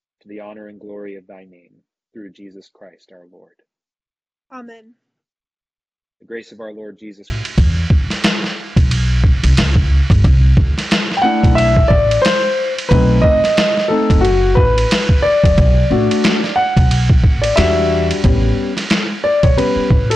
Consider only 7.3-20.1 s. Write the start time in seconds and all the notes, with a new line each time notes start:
7.45 ride
7.58 E2, kick, ride
7.90 kick
8.10 snare, ride
8.24 snare, hi-hat pedal, ride
8.44 snare
8.76 B1, kick, ride
8.91 ride
9.24 kick
9.43 C2, ride
9.57 C#2, snare, hi-hat pedal, ride
9.76 kick
10.10 G1, kick, ride
10.24 C2, kick, ride
10.57 D2, kick
10.78 snare, ride
10.91 snare, hi-hat pedal, ride
11.12 snare
11.17 G5
11.22 A3 D4 E4 F#5
11.44 B1, kick, ride
11.55 E5, ride
11.77 kick
11.88 A1 D5, kick
12.11 ride
12.22 C5, hi-hat pedal, ride
12.26 snare
12.78 ride
12.89 B1 A3 C4 D#4 B4, kick, ride
13.22 D#5, kick
13.44 snare, ride
13.57 snare, hi-hat pedal, ride
13.77 snare
13.88 A3 C4 D#4 A4
14.10 F#1, kick, ride
14.21 F#4, ride
14.55 A1 B4, kick
14.78 ride
14.91 snare, hi-hat pedal, ride
15.09 kick
15.22 D5
15.44 F#1, kick, ride
15.58 B1, kick, ride
15.90 A1 A3 D4 F#4
16.11 ride
16.24 snare, hi-hat pedal, ride
16.44 snare
16.56 F#5
16.77 B1, kick, ride
16.91 ride
17.10 kick
17.24 A1, kick
17.42 D5, ride
17.56 E2 G3 D4 F#4 E5, snare, hi-hat pedal, ride
18.11 ride
18.23 A1 G3 B3 C#4, kick, ride
18.77 snare, ride
18.90 snare, hi-hat pedal, ride
19.24 D5
19.43 B1 C#5, kick, ride
19.57 G3 B3 C#4 B4, ride
19.76 muted upright bass stroke
19.91 A1, kick
20.10 A4, ride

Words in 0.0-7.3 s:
to the honor and glory of thy name, through Jesus Christ our Lord. Amen. The grace of our Lord Jesus